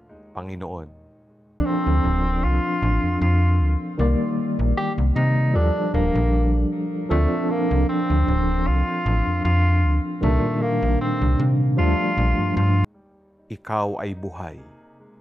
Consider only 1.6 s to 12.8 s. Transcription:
Already playing: F3 C4 D4 A4
1.66 C4
1.86 D2
2.05 D1
2.43 C2 F4
2.82 A1
3.03 F2
3.21 F2 F4
3.60 D2
3.98 C2 D#3 G3 A#3 D5
4.59 A#1
4.77 G4
4.98 C2
5.16 C3 D#4
5.53 D#2 F3 G3 D4 A4
5.94 D#1 A#3
6.15 A#1
7.09 D2 F3 A3 C4 D4 A4
7.50 A#3
7.71 C2
7.89 C4
8.10 D2
8.28 D1
8.67 C2 F4
9.06 A1
9.27 F2
9.45 F2 F4
9.84 D2
10.21 C2 A#2 D#3 G3 A3 D4
10.62 A#3
10.82 A#1
11.01 C4
11.21 C2
11.39 C3
11.77 D#2 F3 G3 A3 D4 F4
12.17 A#1
12.38 G2
12.56 G2 F4

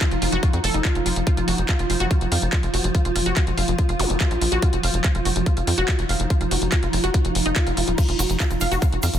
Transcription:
Already playing: F3 D#4
0.01 F4, kick, clap, closed hi-hat
0.11 F1 F4, closed hi-hat
0.22 F1 F4, open hi-hat
0.32 F1 F#4, closed hi-hat
0.43 F4, kick, closed hi-hat
0.53 F2, closed hi-hat
0.64 F1 A4, open hi-hat
0.74 F1 D#4, closed hi-hat
0.85 F4, kick, clap, closed hi-hat
0.95 F1 F4, closed hi-hat
1.06 F1 F4, open hi-hat
1.16 F1, closed hi-hat
1.27 F4, kick, closed hi-hat
1.37 F1 F4, closed hi-hat
1.48 F1 F#4, open hi-hat
1.58 F1, closed hi-hat
1.69 F4, kick, clap, closed hi-hat
1.79 F1 F4, closed hi-hat
1.90 F1 F4, open hi-hat
2.00 F1 F#4, closed hi-hat
2.11 F4, kick, closed hi-hat
2.21 F1, closed hi-hat
2.32 F2 F5, open hi-hat
2.42 F1, closed hi-hat
2.53 F4, kick, clap, closed hi-hat
2.63 F1 F4, closed hi-hat
2.74 F1 F#4, open hi-hat
2.84 F1, closed hi-hat
2.95 F4, kick, closed hi-hat
3.05 F1 F4, closed hi-hat
3.16 F1 F4, open hi-hat
3.26 F1 F#4, closed hi-hat
3.37 F4, kick, clap, closed hi-hat
3.47 F1, closed hi-hat
3.58 F1 F5, open hi-hat
3.68 F1, closed hi-hat
3.78 F4, kick, closed hi-hat
3.89 F1 F4, closed hi-hat
3.99 F1 F#4, open hi-hat, zap
4.10 F1, closed hi-hat
4.20 F4, kick, clap, closed hi-hat
4.31 A#1 F4, closed hi-hat
4.41 A#1 F4, open hi-hat
4.52 A#1 F#4, closed hi-hat
4.62 D#4 F4, kick, closed hi-hat
4.73 F1, closed hi-hat
4.83 F1 F5, open hi-hat
4.94 F1, closed hi-hat
5.04 F4, kick, clap, closed hi-hat
5.15 F1 F4, closed hi-hat
5.25 F1 F#4, open hi-hat
5.36 F1, closed hi-hat
5.46 F4, kick, closed hi-hat
5.57 F1 F4, closed hi-hat
5.67 F2 F4, open hi-hat
5.78 F1 F#4, closed hi-hat
5.88 F4, kick, clap, closed hi-hat
5.99 F1, closed hi-hat
6.09 F1 F5, open hi-hat
6.20 F1, closed hi-hat
6.30 F4, kick, closed hi-hat
6.41 F1 F4, closed hi-hat
6.51 F1 F#4, open hi-hat
6.62 F1, closed hi-hat
6.72 F4, kick, clap, closed hi-hat
6.83 F1 F4, closed hi-hat
6.93 F1 F4, open hi-hat
7.04 F1 F#4, closed hi-hat
7.14 F4, kick, closed hi-hat, swell
7.25 F1, closed hi-hat
7.35 F1, open hi-hat
7.46 F1 D#4, closed hi-hat
7.56 F4, kick, clap, closed hi-hat
7.67 F1 F5, closed hi-hat
7.77 F1 F4, open hi-hat
7.88 D#1 F4, closed hi-hat
7.98 F3 F4, kick, closed hi-hat, crash, shaker
8.09 F1 F4, closed hi-hat
8.19 F1 F#4, open hi-hat, shaker
8.29 F1, closed hi-hat, shaker
8.40 F4, kick, clap, closed hi-hat, shaker
8.50 F1 F4, closed hi-hat, shaker
8.61 F1 F5, open hi-hat, shaker
8.72 F1 F#4, closed hi-hat, shaker
8.82 F4, kick, closed hi-hat, shaker
8.93 F1, closed hi-hat
9.03 F2 F5, open hi-hat, shaker
9.14 F1, closed hi-hat, shaker

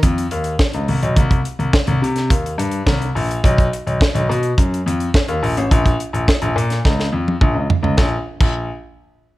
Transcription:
0.03 F2, kick, closed hi-hat
0.18 closed hi-hat
0.31 D#2, closed hi-hat
0.44 closed hi-hat
0.59 kick, snare
0.73 C#2, closed hi-hat
0.88 C2, open hi-hat
1.02 B1, closed hi-hat
1.16 C2, kick, closed hi-hat
1.31 kick, closed hi-hat
1.45 closed hi-hat
1.59 C2, closed hi-hat
1.73 kick, snare
1.87 C2, closed hi-hat
2.02 C3, closed hi-hat
2.16 snare, closed hi-hat
2.30 D#2, kick, closed hi-hat
2.46 closed hi-hat
2.58 G2, closed hi-hat
2.71 closed hi-hat
2.86 C2, kick, snare
3.02 closed hi-hat
3.15 A#1, open hi-hat
3.31 closed hi-hat
3.44 B1, kick, closed hi-hat
3.58 kick, closed hi-hat
3.73 closed hi-hat
3.87 B1, closed hi-hat
4.01 kick, snare
4.15 B1, closed hi-hat
4.29 B2, closed hi-hat
4.43 closed hi-hat
4.58 F#2, kick, closed hi-hat
4.74 closed hi-hat
4.86 F2, closed hi-hat
5.00 closed hi-hat
5.14 kick, snare
5.28 D#2, closed hi-hat
5.43 A#1, open hi-hat
5.57 A1, closed hi-hat
5.71 A#1, kick, closed hi-hat
5.86 kick, closed hi-hat
6.00 closed hi-hat
6.13 A#1, closed hi-hat
6.28 kick, snare
6.42 A#1, closed hi-hat
6.56 A#2, closed hi-hat
6.70 snare, closed hi-hat
6.85 C#2, kick, snare
7.00 snare
7.12 F2
7.28 high tom
7.41 A#1, kick, mid tom
7.54 C#2
7.70 floor tom
7.83 C#2, floor tom
7.98 A#1, kick, snare
8.41 A#1, kick, crash

